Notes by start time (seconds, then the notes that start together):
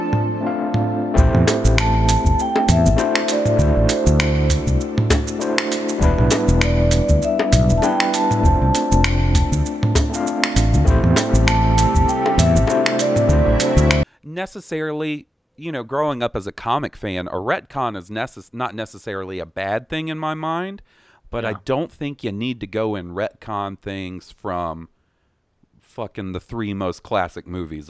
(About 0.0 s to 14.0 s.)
Already playing: F3 A3 C4 D4 F4 A4 C5
0.13 mid tom
0.41 A3 C4 D4
0.45 F4 F5
0.74 mid tom
1.14 A1 A3 C4 E4, kick, shaker
1.18 G4 C5
1.34 E2, mid tom
1.47 closed hi-hat, high bongo, shaker
1.65 A1, shaker
1.78 A5, finger snap, shaker
2.09 closed hi-hat, shaker
2.25 G1, kick, shaker
2.39 G5, shaker
2.56 high bongo
2.69 E2 E5, closed hi-hat, mid tom, shaker
2.86 A1, shaker
2.96 A3 D4 E4 F#4 C5, high bongo, shaker
3.15 finger snap
3.28 D5, closed hi-hat, shaker
3.46 mid tom, shaker
3.56 D2 A3 D4 E4 F#4, kick, shaker
3.61 C5
3.77 A1
3.89 C5, closed hi-hat, shaker
4.07 D2, shaker
4.20 finger snap, shaker
4.50 kick, closed hi-hat, shaker
4.67 C2, kick, shaker
4.81 shaker
4.98 mid tom
5.10 kick, closed hi-hat, high bongo, shaker
5.28 shaker
5.39 A3 D4 E4 F#4 C5, shaker
5.58 finger snap
5.72 closed hi-hat, shaker
5.89 shaker
5.98 E1 G3 B3 D4, kick, shaker
6.02 E4 B4
6.18 B1, mid tom
6.31 closed hi-hat, high bongo, shaker
6.48 E1, shaker
6.61 D5, finger snap, shaker
6.91 closed hi-hat, shaker
7.09 D2, kick, shaker
7.22 E5, shaker
7.39 high bongo
7.53 B1, closed hi-hat, mid tom, shaker
7.70 E1, shaker
7.78 G3 A5
7.82 B3 D4 E4 B4 G5, high bongo, shaker
8.00 finger snap
8.14 A5, closed hi-hat, shaker
8.31 mid tom, shaker
8.41 F1 A3 C4 D4, kick, shaker
8.45 F4 C5
8.62 C2
8.75 closed hi-hat, shaker
8.92 F1, shaker
9.04 finger snap, shaker
9.35 kick, closed hi-hat, shaker
9.52 D2, kick, shaker
9.66 shaker
9.83 mid tom
9.95 kick, closed hi-hat, high bongo, shaker
10.10 A3 C4 D4
10.14 F4 F5, shaker
10.27 shaker
10.44 finger snap
10.56 A1, closed hi-hat, shaker
10.74 D2, shaker
10.85 A1 C3 G3 A3 C4 E4 G4, kick, shaker
10.90 C5
11.03 E2, mid tom
11.16 closed hi-hat, high bongo, shaker
11.33 A1, shaker
11.47 A5, finger snap, shaker
11.78 closed hi-hat, shaker
11.95 G1, kick, shaker
12.08 G5, shaker
12.26 high bongo
12.38 E2 E5, closed hi-hat, mid tom, shaker
12.55 A1, shaker
12.67 A3 D4 E4 F#4 C5, high bongo, shaker
12.86 finger snap
12.99 F#3 E4 D5, closed hi-hat, shaker
13.16 mid tom, shaker
13.27 D2 A3 D4 E4, kick, shaker
13.32 F#4 C5
13.46 A1
13.60 C5, closed hi-hat, shaker
13.77 D2, shaker
13.91 finger snap, shaker